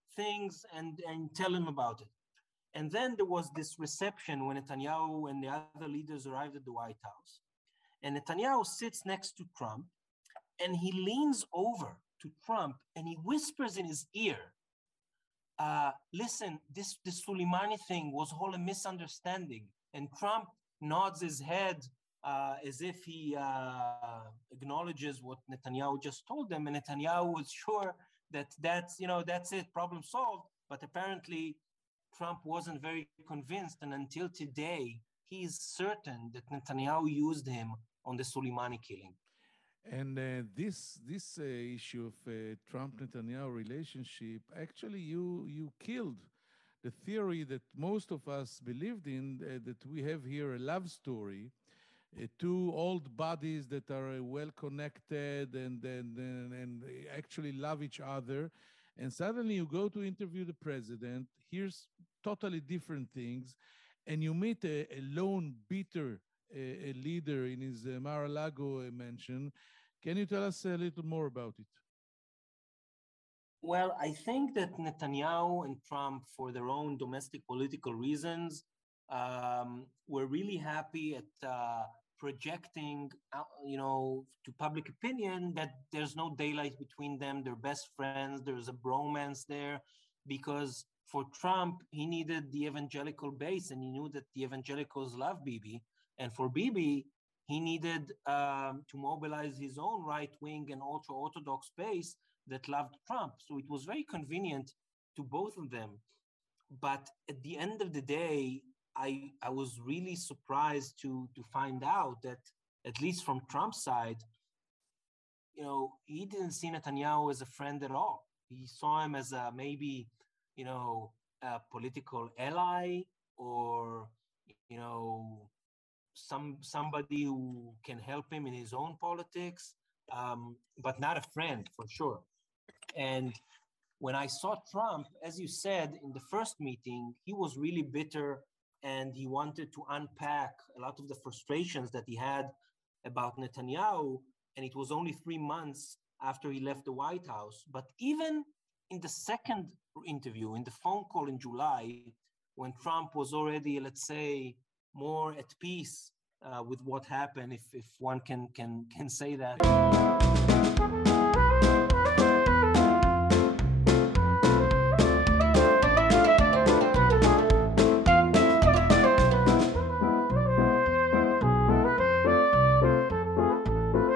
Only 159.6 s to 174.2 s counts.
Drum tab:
SD |o-o-oooo|--o---o-|-oo---o-|--o---o-|
BD |o---o---|o---o---|o---o---|o---o---|

SD |--o---o-|--o---o-|--o---o-|--o---oo|
BD |o---o---|o---o---|o---o---|o---o---|

SD |--o-o-oo|--------|--------|--------|
BD |o---o---|--------|--------|--------|

SD |--------|
BD |--------|